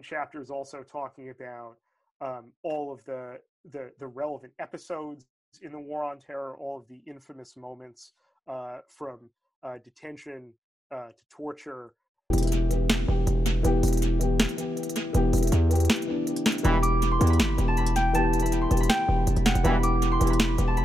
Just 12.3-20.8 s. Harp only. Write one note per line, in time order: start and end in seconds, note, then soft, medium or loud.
16.65 17.17 B5 loud
16.82 18.04 D6 medium
17.11 17.36 C6 medium
17.30 17.39 B5 medium
17.39 17.77 B5 medium
17.68 18.14 A5 medium
17.77 18.42 B5 medium
17.96 18.89 G5 medium
18.15 19.60 A5 loud
18.42 18.67 B5 medium
18.61 18.87 C6 medium
18.81 19.65 B5 medium
18.89 19.51 G5 loud
19.45 20.84 F#5 medium
19.65 20.18 B5 loud
19.83 20.84 D6 medium
20.12 20.36 C6 medium
20.30 20.39 B5 medium
20.39 20.77 B5 medium
20.68 20.84 A5 medium
20.77 20.84 B5 medium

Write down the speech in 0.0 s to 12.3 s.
chapters, also talking about um, all of the, the the relevant episodes in the War on Terror, all of the infamous moments uh, from uh, detention uh, to torture